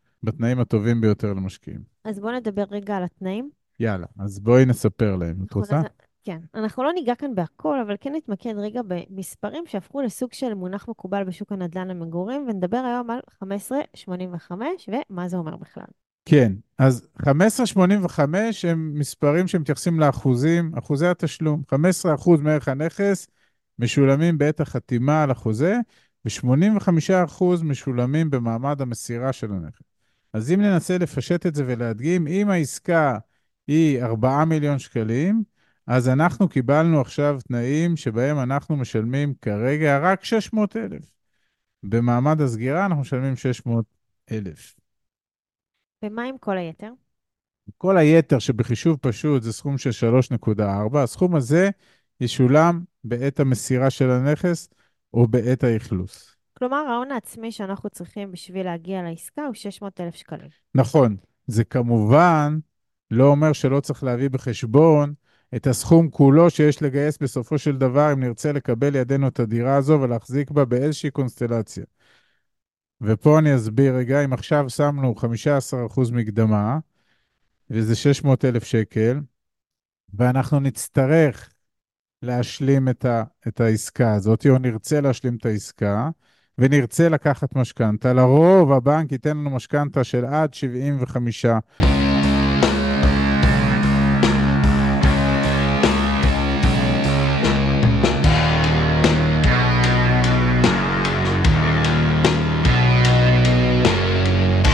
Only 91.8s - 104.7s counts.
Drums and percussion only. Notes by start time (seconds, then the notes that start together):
91.83 kick, open hi-hat
92.23 open hi-hat
92.63 snare, open hi-hat
93.03 kick, open hi-hat
93.43 kick, open hi-hat
93.83 open hi-hat
94.23 snare, open hi-hat
94.64 kick, open hi-hat
95.03 kick, open hi-hat
95.43 open hi-hat
95.83 snare, open hi-hat
96.23 kick, open hi-hat
96.63 kick, open hi-hat
97.04 open hi-hat
97.43 snare
97.83 mid tom
98.04 snare
98.24 kick, crash
98.64 ride
99.04 snare, ride
99.44 kick, ride
99.83 ride
100.24 ride
100.64 snare, ride
101.05 ride
101.24 snare
101.44 kick, ride
101.84 ride
102.24 snare, ride
102.65 kick, ride
103.05 ride
103.45 ride
103.85 snare, ride
104.25 ride
104.64 kick, crash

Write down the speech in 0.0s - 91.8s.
בתנאים הטובים ביותר למשקיעים. אז בואו נדבר רגע על התנאים. יאללה, אז בואי נספר להם. את רוצה? כן. אנחנו לא ניגע כאן בהכל, אבל כן נתמקד רגע במספרים שהפכו לסוג של מונח מקובל בשוק הנדל"ן למגורים, ונדבר היום על 1585 ומה זה אומר בכלל. כן, אז 1585 הם מספרים שמתייחסים לאחוזים, אחוזי התשלום. 15% מערך הנכס משולמים בעת החתימה על החוזה, ו-85% משולמים במעמד המסירה של הנכס. אז אם ננסה לפשט את זה ולהדגים, אם העסקה היא 4 מיליון שקלים, אז אנחנו קיבלנו עכשיו תנאים שבהם אנחנו משלמים כרגע רק 600,000. במעמד הסגירה אנחנו משלמים 600,000. ומה עם כל היתר? כל היתר שבחישוב פשוט זה סכום של 3.4, הסכום הזה ישולם בעת המסירה של הנכס או בעת האכלוס. כלומר, ההון העצמי שאנחנו צריכים בשביל להגיע לעסקה הוא 600,000 שקלים. נכון. זה כמובן לא אומר שלא צריך להביא בחשבון את הסכום כולו שיש לגייס בסופו של דבר אם נרצה לקבל לידינו את הדירה הזו ולהחזיק בה באיזושהי קונסטלציה. ופה אני אסביר רגע, אם עכשיו שמנו 15% מקדמה, וזה 600,000 שקל, ואנחנו נצטרך להשלים את, ה, את העסקה הזאת, או נרצה להשלים את העסקה, ונרצה לקחת משכנתה, לרוב הבנק ייתן לנו משכנתה של עד 75